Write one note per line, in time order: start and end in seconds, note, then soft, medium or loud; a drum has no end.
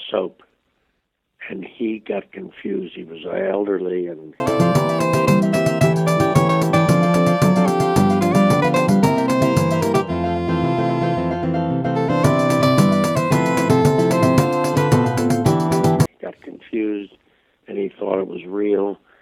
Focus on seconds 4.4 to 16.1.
4.40 4.55 C3 medium
4.40 4.72 C3 medium
4.47 4.70 C4 soft
4.47 4.60 E4 soft
4.47 4.70 E4 soft
4.47 4.70 A4 medium
4.47 4.60 A4 soft
4.47 4.60 C5 soft
4.47 5.01 D5 medium
4.47 4.60 F5 soft
4.47 pandeiro medium
4.59 4.71 F3 medium
4.59 4.74 A4 soft
4.59 4.74 C5 medium
4.59 4.73 F5 medium
4.59 pandeiro soft
4.74 5.20 E3 medium
4.74 5.26 E3 soft
4.74 5.10 A#3 soft
4.74 5.11 C4 soft
4.74 4.87 E4 soft
4.74 5.11 G4 medium
4.74 4.88 A#4 soft
4.74 4.88 C5 soft
4.74 4.88 E5 soft
4.74 pandeiro medium
4.89 5.00 A#4 soft
4.89 5.00 C5 soft
4.89 5.00 E5 medium
4.89 pandeiro soft
4.99 5.27 C5 medium
4.99 muted cavaquinho stroke soft
4.99 pandeiro medium
5.13 5.50 A#3 medium
5.13 5.50 C4 medium
5.13 5.50 G4 medium
5.13 5.40 A#4 soft
5.13 5.40 C5 medium
5.13 5.40 E5 soft
5.13 pandeiro medium
5.27 5.79 E3 medium
5.27 5.51 G3 medium
5.27 5.40 C5 medium
5.27 pandeiro medium
5.42 5.66 A#4 soft
5.42 5.66 C5 medium
5.42 5.65 E5 medium
5.42 pandeiro soft
5.53 5.77 A#3 medium
5.53 5.77 C4 soft
5.53 5.77 G4 medium
5.53 5.79 E5 medium
5.53 pandeiro medium
5.66 5.80 A#4 soft
5.66 5.80 C5 medium
5.66 5.79 E5 medium
5.66 pandeiro medium
5.81 6.16 E3 medium
5.81 6.33 E3 medium
5.81 6.18 A3 soft
5.81 6.18 C#4 medium
5.81 5.94 G4 soft
5.81 6.18 G4 medium
5.81 5.95 A4 soft
5.81 5.95 C#5 soft
5.81 5.93 E5 medium
5.81 5.95 G5 medium
5.81 pandeiro medium
5.96 6.07 A4 soft
5.96 6.08 C#5 medium
5.96 6.08 G5 medium
5.96 pandeiro soft
6.07 6.32 D5 medium
6.07 muted cavaquinho stroke soft
6.07 pandeiro medium
6.20 6.32 E3 medium
6.20 6.30 A3 medium
6.20 6.30 C#4 medium
6.20 6.30 G4 medium
6.20 6.34 A4 medium
6.20 6.33 C#5 medium
6.20 6.33 G5 medium
6.20 pandeiro soft
6.35 6.86 E3 soft
6.35 6.70 E3 medium
6.35 6.85 A3 soft
6.35 6.85 C#4 soft
6.35 6.48 G4 soft
6.35 6.85 G4 soft
6.35 6.48 A4 soft
6.35 6.47 C#5 medium
6.35 6.48 C#5 soft
6.35 6.48 G5 soft
6.35 pandeiro medium
6.49 6.60 A4 medium
6.49 6.61 C#5 medium
6.49 6.61 G5 medium
6.49 pandeiro soft
6.61 6.74 G4 soft
6.61 6.74 A4 soft
6.61 6.72 C#5 soft
6.61 6.72 G5 soft
6.61 pandeiro medium
6.73 6.86 E3 medium
6.73 6.87 A4 medium
6.73 6.87 C#5 medium
6.73 7.68 D5 medium
6.73 6.86 G5 medium
6.73 pandeiro soft
6.88 7.34 F3 medium
6.88 7.40 F3 soft
6.88 7.05 C4 soft
6.88 7.01 D4 soft
6.88 7.05 D4 medium
6.88 7.01 A4 soft
6.88 7.05 A4 soft
6.88 7.01 C5 soft
6.88 7.01 F5 soft
6.88 pandeiro medium
7.02 7.13 A4 soft
7.02 7.13 C5 medium
7.02 7.14 F5 medium
7.02 pandeiro soft
7.14 7.31 C4 medium
7.14 7.31 D4 soft
7.14 7.31 A4 soft
7.14 muted cavaquinho stroke soft
7.14 pandeiro medium
7.26 7.54 A4 medium
7.26 7.54 C5 medium
7.26 7.53 F5 medium
7.26 pandeiro soft
7.42 7.93 F3 medium
7.42 7.65 F#3 medium
7.42 7.50 C4 soft
7.42 7.51 D4 soft
7.42 7.51 A4 medium
7.42 pandeiro medium
7.56 7.92 C4 medium
7.56 7.92 D4 medium
7.56 7.92 A4 medium
7.56 7.81 A4 soft
7.56 7.80 C5 medium
7.56 7.79 F5 medium
7.56 pandeiro soft
7.66 8.20 G4 medium
7.66 pandeiro medium
7.80 7.95 A4 soft
7.80 7.94 C5 medium
7.80 7.94 F5 medium
7.80 pandeiro soft
7.96 8.47 G2 medium
7.96 8.19 F3 medium
7.96 8.30 G3 medium
7.96 8.19 B3 medium
7.96 8.08 D4 soft
7.96 8.19 D4 medium
7.96 8.08 G4 soft
7.96 8.09 B4 soft
7.96 8.09 F5 medium
7.96 pandeiro medium
8.10 8.21 G4 soft
8.10 8.21 B4 medium
8.10 8.22 F5 medium
8.10 pandeiro soft
8.21 8.58 F3 soft
8.21 8.58 B3 soft
8.21 8.58 D4 soft
8.21 8.34 F4 medium
8.21 muted cavaquinho stroke soft
8.21 pandeiro medium
8.32 8.46 G3 medium
8.32 8.48 G4 soft
8.32 8.48 B4 medium
8.32 8.61 D5 medium
8.32 8.47 F5 medium
8.32 pandeiro medium
8.49 9.00 D3 soft
8.49 8.84 D3 medium
8.49 8.62 D4 soft
8.49 8.62 G4 soft
8.49 8.63 B4 soft
8.49 8.63 F5 medium
8.49 pandeiro medium
8.62 8.99 F3 medium
8.62 8.99 B3 medium
8.62 8.99 D4 medium
8.62 8.75 G4 soft
8.62 8.68 B4 medium
8.62 8.76 B4 medium
8.62 8.76 F5 medium
8.62 pandeiro soft
8.74 8.88 D4 soft
8.74 8.89 G4 soft
8.74 8.88 B4 soft
8.74 8.86 C5 medium
8.74 pandeiro medium
8.78 8.87 F5 soft
8.87 9.00 G3 medium
8.87 9.02 G4 medium
8.87 9.02 B4 medium
8.87 9.01 F5 medium
8.87 pandeiro soft
9.03 9.54 C3 soft
9.03 9.48 C3 medium
9.03 9.39 G3 soft
9.03 9.39 A#3 soft
9.03 9.15 E4 soft
9.03 9.39 E4 medium
9.03 9.27 A#4 medium
9.03 9.16 A#4 soft
9.03 9.16 C5 soft
9.03 9.16 E5 soft
9.03 pandeiro medium
9.17 9.29 A#4 medium
9.17 9.29 C5 medium
9.17 9.29 E5 medium
9.17 pandeiro soft
9.28 9.83 C5 medium
9.28 muted cavaquinho stroke soft
9.28 pandeiro medium
9.41 9.78 G3 medium
9.41 9.78 A#3 medium
9.41 9.78 E4 medium
9.41 9.69 A#4 medium
9.41 9.69 C5 medium
9.41 9.68 E5 medium
9.41 pandeiro medium
9.56 10.08 G2 soft
9.56 9.79 E3 medium
9.56 pandeiro medium
9.71 9.95 A#4 soft
9.71 9.94 C5 medium
9.71 9.93 E5 medium
9.71 pandeiro soft
9.81 9.99 G3 medium
9.81 9.99 A#3 medium
9.81 9.99 E4 medium
9.81 9.93 A#4 medium
9.81 pandeiro medium
9.94 10.01 G4 medium
9.94 10.09 A#4 medium
9.94 10.08 C5 medium
9.94 10.08 E5 medium
9.94 pandeiro medium
10.09 10.61 F2 medium
10.09 10.46 A3 soft
10.09 10.46 C4 medium
10.09 10.23 E4 soft
10.09 11.66 F4 medium
10.09 10.23 A4 soft
10.09 10.23 C5 soft
10.09 10.22 F5 soft
10.24 10.34 A4 soft
10.24 10.35 C5 medium
10.24 10.35 F5 medium
10.36 muted cavaquinho stroke soft
10.48 10.72 E3 medium
10.48 10.72 A3 medium
10.48 10.72 C4 medium
10.48 10.62 A4 soft
10.48 10.62 C5 medium
10.48 10.61 F5 medium
10.62 11.14 C3 medium
10.62 10.76 E4 soft
10.62 10.76 A4 soft
10.62 10.76 C5 soft
10.62 10.76 F5 soft
10.77 11.00 E3 medium
10.77 11.00 A3 medium
10.77 11.00 C4 medium
10.77 10.88 A4 medium
10.77 10.89 C5 medium
10.77 10.89 F5 medium
10.88 11.02 E4 soft
10.88 11.02 A4 soft
10.88 11.01 C5 soft
10.88 11.00 F5 soft
11.01 11.12 E3 medium
11.01 11.12 A3 medium
11.01 11.12 C4 medium
11.01 11.15 A4 soft
11.01 11.16 C5 medium
11.01 11.15 F5 medium
11.16 11.68 F2 soft
11.16 11.33 E3 soft
11.16 11.33 A3 soft
11.16 11.33 C4 medium
11.16 11.29 E4 soft
11.16 11.29 A4 soft
11.16 11.30 C5 soft
11.16 11.29 F5 soft
11.31 11.41 A4 medium
11.31 11.42 C5 medium
11.31 11.42 F5 medium
11.43 11.79 E3 soft
11.43 11.79 A3 soft
11.43 11.80 C4 medium
11.43 muted cavaquinho stroke soft
11.54 11.82 A4 medium
11.54 11.82 C5 medium
11.54 11.81 F5 medium
11.71 12.22 C3 medium
11.84 12.07 E3 medium
11.84 12.07 A3 medium
11.84 12.07 C4 medium
11.84 12.08 A4 soft
11.84 12.08 C5 medium
11.84 12.07 F5 medium
11.96 12.10 A4 medium
12.08 12.59 E3 soft
12.08 12.59 B3 medium
12.08 12.60 D4 medium
12.08 12.23 A4 soft
12.08 12.26 C5 medium
12.08 12.22 C5 soft
12.08 12.22 F5 medium
12.23 12.75 C3 medium
12.23 12.58 C3 medium
12.23 12.48 E4 medium
12.23 12.49 B4 medium
12.23 12.49 C5 medium
12.23 12.62 D5 loud
12.23 12.49 E5 medium
12.23 pandeiro medium
12.39 pandeiro soft
12.49 12.60 E4 soft
12.49 12.61 B4 soft
12.49 12.60 C5 soft
12.49 12.61 E5 medium
12.49 pandeiro medium
12.61 12.75 C3 medium
12.61 12.72 E4 medium
12.61 12.72 B4 medium
12.61 12.72 C5 medium
12.61 13.18 D5 medium
12.61 12.72 E5 medium
12.61 pandeiro medium
12.76 13.29 G2 soft
12.76 13.27 E3 medium
12.76 13.00 G3 medium
12.76 13.27 B3 soft
12.76 13.27 D4 medium
12.76 12.89 E4 medium
12.76 12.90 B4 medium
12.76 12.90 C5 medium
12.76 12.90 E5 medium
12.76 pandeiro medium
12.91 13.15 B4 soft
12.91 13.16 C5 soft
12.91 13.14 E5 medium
12.91 pandeiro soft
13.04 pandeiro medium
13.16 13.30 B4 soft
13.16 13.33 C5 medium
13.16 13.30 C5 soft
13.16 13.29 E5 soft
13.16 pandeiro medium
13.30 13.82 C3 soft
13.30 13.65 C3 medium
13.30 13.53 F3 soft
13.30 13.54 A3 medium
13.30 13.54 E4 medium
13.30 13.56 F4 medium
13.30 13.56 A4 medium
13.30 13.69 B4 medium
13.30 13.57 C5 medium
13.30 13.57 E5 medium
13.30 pandeiro medium
13.46 pandeiro soft
13.57 13.83 F3 medium
13.57 13.83 A3 soft
13.57 13.83 E4 medium
13.57 13.68 F4 soft
13.57 13.69 A4 soft
13.57 13.69 C5 medium
13.57 13.69 E5 medium
13.57 pandeiro medium
13.69 13.82 C3 medium
13.69 13.79 F4 medium
13.69 13.80 A4 medium
13.69 14.13 A4 medium
13.69 13.80 C5 medium
13.69 13.80 E5 medium
13.69 pandeiro medium
13.84 14.35 C3 medium
13.84 14.19 C3 medium
13.84 pandeiro medium
13.98 14.34 F3 medium
13.98 14.34 A3 medium
13.98 14.34 E4 medium
13.98 14.09 A4 soft
13.98 14.10 C5 soft
13.98 14.10 E5 soft
13.98 pandeiro soft
14.10 14.23 F4 medium
14.10 14.22 A4 medium
14.10 14.22 C5 medium
14.10 14.77 C5 medium
14.10 14.21 E5 medium
14.10 pandeiro medium
14.22 14.35 C3 medium
14.22 14.37 A4 soft
14.22 14.36 C5 medium
14.22 14.36 E5 soft
14.22 pandeiro medium
14.37 14.89 D3 medium
14.37 14.72 D3 medium
14.37 14.87 C4 medium
14.37 14.63 D4 medium
14.37 14.88 F4 medium
14.37 14.64 A4 medium
14.37 14.88 A4 medium
14.37 14.64 C5 medium
14.37 14.64 F5 medium
14.37 pandeiro medium
14.53 pandeiro soft
14.64 14.74 D4 soft
14.64 14.74 A4 medium
14.64 14.75 C5 medium
14.64 14.76 F5 medium
14.64 pandeiro medium
14.75 14.89 D3 medium
14.75 14.86 D4 medium
14.75 14.86 A4 medium
14.75 15.28 B4 medium
14.75 14.86 C5 medium
14.75 14.87 F5 medium
14.75 pandeiro medium
14.91 15.43 A2 medium
14.91 15.15 B2 medium
14.91 15.08 C4 medium
14.91 15.04 D4 medium
14.91 15.08 F4 soft
14.91 15.04 A4 medium
14.91 15.08 A4 medium
14.91 15.04 C5 medium
14.91 15.03 F5 medium
14.91 pandeiro medium
15.05 15.29 A4 soft
15.05 15.29 C5 soft
15.05 15.28 F5 soft
15.05 pandeiro soft
15.17 15.41 C4 medium
15.17 15.41 F4 medium
15.17 15.41 A4 medium
15.17 pandeiro medium
15.29 15.44 A4 soft
15.29 15.43 C5 soft
15.29 15.43 F5 soft
15.29 pandeiro medium
15.45 15.96 E3 medium
15.45 15.80 E3 medium
15.45 15.68 B3 medium
15.45 15.69 D4 medium
15.45 15.68 D4 medium
15.45 15.69 G4 medium
15.45 15.70 B4 medium
15.45 15.70 E5 medium
15.45 pandeiro medium
15.60 pandeiro soft
15.70 16.06 B3 medium
15.70 15.82 D4 soft
15.70 16.06 D4 medium
15.70 15.83 G4 soft
15.70 16.06 G4 medium
15.70 15.83 B4 medium
15.70 15.83 E5 medium
15.70 pandeiro medium
15.83 15.96 E3 loud
15.83 15.94 D4 medium
15.83 15.94 G4 medium
15.83 15.94 B4 medium
15.83 15.94 E5 medium
15.83 pandeiro medium
15.99 16.06 B2 medium
15.99 16.06 E3 medium
15.99 pandeiro medium